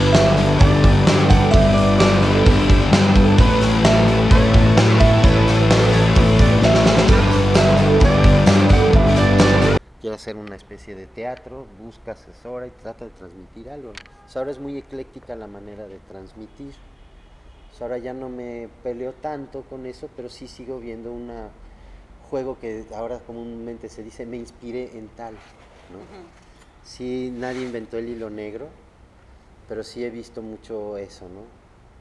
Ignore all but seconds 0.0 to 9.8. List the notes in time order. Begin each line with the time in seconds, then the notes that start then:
Already playing: G1 G2 D3 G3 D4 G4 B4 D5 G5 D6
0.12 E5, snare, open hi-hat
0.37 G2 D3 G3 A4, open hi-hat
0.59 G1 G4 D5, kick, open hi-hat
0.84 kick, open hi-hat
1.06 G2 D3 G3, snare, open hi-hat
1.30 A4 F#5, kick, open hi-hat
1.51 G1 G2 D3 G3 D4 B4 E5 E6, kick, open hi-hat
1.55 G4 B4
1.74 D5, open hi-hat
1.98 D5, snare, open hi-hat
2.21 G2 D3 G3 A4 B4, open hi-hat
2.46 G1 G4, kick, open hi-hat
2.70 kick, open hi-hat
2.91 G2 D3 G3, snare, open hi-hat
3.15 A4, kick, open hi-hat
3.37 A1 A2 E3 A3 C#4 E4 B4 E5 A5 C#6, kick, open hi-hat
3.41 B4
3.61 snare, open hi-hat
3.84 E5, snare, open hi-hat
4.08 A2 E3 A3 A4, open hi-hat
4.31 A1 G4 C#5, kick, open hi-hat
4.54 kick, open hi-hat
4.77 A2 E3 A3, snare, open hi-hat
5.00 A4 E5, kick, open hi-hat
5.22 A1 A2 E3 A3 C#4 E4 B4 C#5, kick, open hi-hat
5.26 B4
5.48 snare, open hi-hat
5.71 snare, open hi-hat
5.92 A2 E3 A3 A4 C#5, open hi-hat
6.16 A1 G4, kick, open hi-hat
6.39 D5, kick, open hi-hat
6.61 A1 A2 E3 A3 E5, snare
6.74 snare
6.84 A4, snare
6.97 snare
7.07 G1 G2 D3 G3 D4 G4 B4 D5 G5 D6, kick, open hi-hat, tambourine, splash
7.12 B4
7.31 open hi-hat, tambourine
7.54 snare, open hi-hat, tambourine
7.58 E5
7.76 G2 D3 G3 A4, open hi-hat, tambourine
8.00 G1 G4, kick, open hi-hat, tambourine
8.05 D5
8.24 kick, open hi-hat
8.45 G2 D3 G3, snare, open hi-hat, tambourine
8.53 C#5
8.69 A4 F#5, kick, open hi-hat, tambourine
8.91 G1 G2 D3 G3 D4 G4 B4 A5, kick, open hi-hat, tambourine
8.95 B4 E5
9.16 D5, open hi-hat, tambourine
9.38 D5, snare, open hi-hat, tambourine
9.60 G2 D3 G3 A4, open hi-hat, tambourine
9.65 B4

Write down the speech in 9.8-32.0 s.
quiere hacer una especie de teatro, busca asesora y trata de transmitir algo. ahora es muy ecléctica la manera de transmitir. ahora ya no me peleo tanto con eso, pero sí sigo viendo un juego que ahora comúnmente se dice me inspiré en tal. ¿no? Sí, nadie inventó el hilo negro, pero sí he visto mucho eso, ¿no?